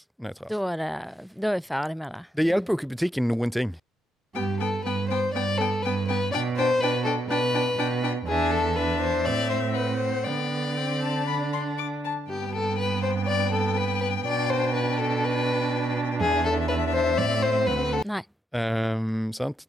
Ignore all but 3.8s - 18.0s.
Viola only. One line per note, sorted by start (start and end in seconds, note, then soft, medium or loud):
4.35 4.43 B3 soft
4.60 4.68 B3 soft
4.86 4.94 B3 soft
5.11 5.19 B3 soft
5.35 5.43 B3 soft
5.60 5.68 B3 soft
5.85 5.93 B3 soft
6.09 6.17 B3 soft
6.33 6.41 D4 medium
6.58 6.66 D4 soft
6.83 6.91 D4 medium
7.05 7.13 D4 soft
7.30 7.38 D4 medium
7.54 7.62 D4 medium
7.78 7.86 D4 medium
8.02 8.10 D4 soft
8.28 8.73 D4 medium
8.77 9.27 D4 medium
9.25 10.27 C4 medium
10.26 10.79 B3 soft
10.78 11.28 C4 soft
11.29 12.08 D4 soft
12.31 14.24 B3 soft
14.28 17.14 D4 medium
17.19 18.03 C4 medium